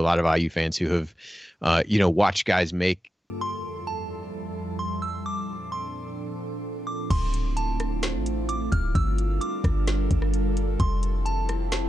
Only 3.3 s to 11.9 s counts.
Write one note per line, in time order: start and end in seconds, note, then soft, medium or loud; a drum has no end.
3.30 7.07 A4 medium
3.41 5.24 F2 medium
3.41 5.24 F3 medium
3.41 5.24 G3 medium
3.41 5.24 E4 medium
3.41 3.85 C6 loud
3.87 4.76 A5 medium
4.79 5.01 C6 medium
5.02 5.24 E6 medium
5.26 7.09 A#2 medium
5.26 7.09 F3 medium
5.26 7.09 C4 medium
5.26 7.09 D4 medium
5.26 5.69 D6 loud
5.72 6.83 C6 medium
6.87 7.09 D6 medium
7.10 8.16 D1 loud
7.10 8.93 D3 medium
7.10 8.93 A3 medium
7.10 8.93 C4 medium
7.10 8.93 E4 medium
7.10 10.76 F4 medium
7.10 7.54 C6 loud
7.10 kick loud
7.10 closed hi-hat medium
7.10 crash loud
7.34 closed hi-hat medium
7.57 8.45 A5 medium
7.57 closed hi-hat medium
7.80 cross-stick loud
7.80 closed hi-hat medium
8.03 snare loud
8.03 closed hi-hat medium
8.14 8.69 A1 loud
8.26 closed hi-hat medium
8.49 8.71 D6 medium
8.49 closed hi-hat medium
8.72 8.94 D1 loud
8.72 8.94 F6 medium
8.72 kick medium
8.72 closed hi-hat medium
8.95 9.39 G1 loud
8.95 10.78 G3 medium
8.95 10.78 D4 medium
8.95 11.89 A4 medium
8.95 10.78 A#4 medium
8.95 9.38 E6 loud
8.95 kick loud
8.95 closed hi-hat medium
9.18 closed hi-hat medium
9.41 10.29 D6 medium
9.41 closed hi-hat medium
9.64 10.09 G1 loud
9.64 kick medium
9.64 cross-stick loud
9.64 closed hi-hat medium
9.87 snare loud
9.87 closed hi-hat medium
10.11 10.77 G1 loud
10.11 kick medium
10.11 closed hi-hat medium
10.22 cross-stick loud
10.34 closed hi-hat medium
10.57 closed hi-hat medium
10.80 11.89 F1 loud
10.80 11.89 F3 medium
10.80 11.89 C4 medium
10.80 11.89 E4 medium
10.80 11.89 G4 medium
10.80 11.23 C6 loud
10.80 kick loud
10.80 closed hi-hat medium
11.03 closed hi-hat medium
11.26 11.89 A5 medium
11.26 closed hi-hat medium
11.49 cross-stick loud
11.49 closed hi-hat medium
11.72 snare loud
11.72 closed hi-hat medium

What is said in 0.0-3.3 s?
a lot of IU fans who have, uh, you know, watched guys make